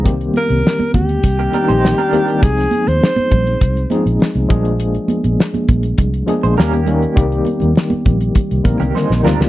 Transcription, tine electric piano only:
X:1
M:4/4
L:1/8
Q:1/4=101
K:Cm
V:1 name="Tine electric piano"
[E,G,B,CG]3 z2 [E,G,B,CE] z [E,G,B,CG] | [F,A,CEGA]3 z2 [F,A,CEA] z [F,A,B,DA]- | [F,A,B,DA]2 z3 [F,A,B,DA] [E,G,B,_DG] [E,G,B,DB] | [E,G,B,CG]3 z2 [D,E,G,B,CB] z [E,G,B,CF] |]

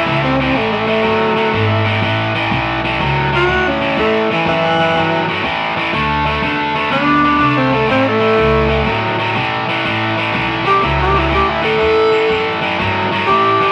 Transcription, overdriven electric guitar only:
X:1
M:4/4
L:1/8
Q:"Swing" 1/4=122
K:Amix
V:1 name="Overdriven electric guitar" clef=bass
[A,,E,] [A,,E,] [A,,E,] [A,,E,] [A,,F,] [A,,F,] [A,,E,] [A,,E,] | [A,,E,] [A,,E,] [A,,E,] [A,,E,] [A,,F,] [A,,F,] [A,,E,] [A,,E,] | [A,,E,] [A,,E,] [A,,E,] [A,,E,] [A,,F,] [A,,F,] [A,,E,] [A,,E,] | [D,A,] [D,A,] [D,A,] [D,A,] [D,B,] [D,B,] [D,A,] [D,A,] |
[A,,E,] [A,,E,] [A,,E,] [A,,E,] [A,,F,] [A,,F,] [A,,E,] [A,,E,] | [A,,E,] [A,,E,] [A,,E,] [A,,E,] [A,,F,] [A,,F,] [A,,E,] [A,,E,] | [A,,E,] [A,,E,] [A,,E,] [A,,E,] [A,,F,] [A,,F,] [A,,E,] [A,,E,] |]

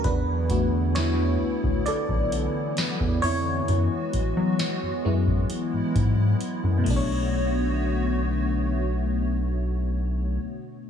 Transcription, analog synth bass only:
X:1
M:4/4
L:1/16
Q:1/4=66
K:Bdor
V:1 name="Analog synth bass" clef=bass
E,,6 D,, D,, B,,, B,,,2 z2 E,, ^E,,2 | F,, z F, F, z F,, F,,2 z G,, G,,2 z F,, B,,,2- | B,,,16 |]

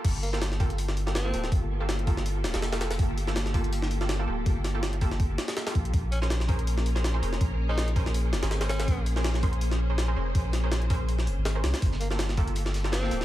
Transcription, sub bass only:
X:1
M:4/4
L:1/16
Q:"Swing 16ths" 1/4=163
K:Gm
V:1 name="Sub bass" clef=bass
G,,,12- G,,,2 D,,,2 | G,,,8- G,,,2 D,,, F,,,4- F,,, | G,,,12- G,,,2 D,,,2 | G,,,8- G,,,2 z4 B,,,2 |
B,,,12- B,,,2 F,,,2 | B,,,8- B,,,2 F,,, _A,,,4- A,,, | B,,,12- B,,,2 F,,,2 | B,,,8- B,,,2 F,,, _A,,,3 C,, z |
G,,,12- G,,,2 D,,,2 |]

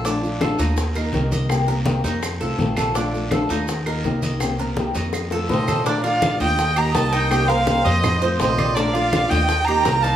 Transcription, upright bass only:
X:1
M:4/4
L:1/8
Q:1/4=165
K:Bb
V:1 name="Upright bass" clef=bass
B,,,3 E,,3 C,,2- | C,,3 F,,2 C,, B,,,2- | B,,,3 E,,3 C,,2- | C,,3 F,,3 B,,,2- |
B,,,3 E,,3 C,,2- | C,,3 F,,3 B,,,2- | B,,,3 E,,3 C,,2 |]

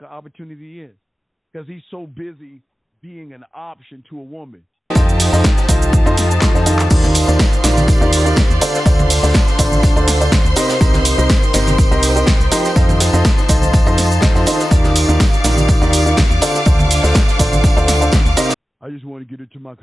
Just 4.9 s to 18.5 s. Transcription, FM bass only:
X:1
M:4/4
L:1/16
Q:"Swing 16ths" 1/4=123
K:Dphr
V:1 name="FM bass" clef=bass
F,,3 F,, z2 C,,3 F,,3 z F,,3 | E,,3 E,, z2 B,,,3 E,,3 z E,, z2 | D,,3 D,, z2 A,,,3 D,,3 z D,, z2 | C,,3 C,, z2 G,,,3 C,,3 z C,, z2 |
F,,3 F,, z2 C,,3 F,,3 z F,, z2 | E,,3 E,, z2 B,,,3 E,,3 z E,, z2 | D,,3 D,, z2 A,,,3 D,,3 z D,, z2 |]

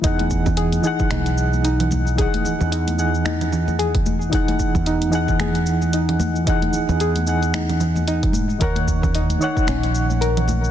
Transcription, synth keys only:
X:1
M:4/4
L:1/8
Q:"Swing 16ths" 1/4=112
K:Elyd
V:1 name="Synth keys"
[E,DGf]3 [E,DGf]4- [E,DGf] | [E,DGf]3 [E,DGf] z4 | [E,DGf]3 [E,DGf]4- [E,DGf] | [E,DGf]3 [E,DGf] z4 |
[D,Dcf]3 [D,Dcf]4- [D,Dcf] |]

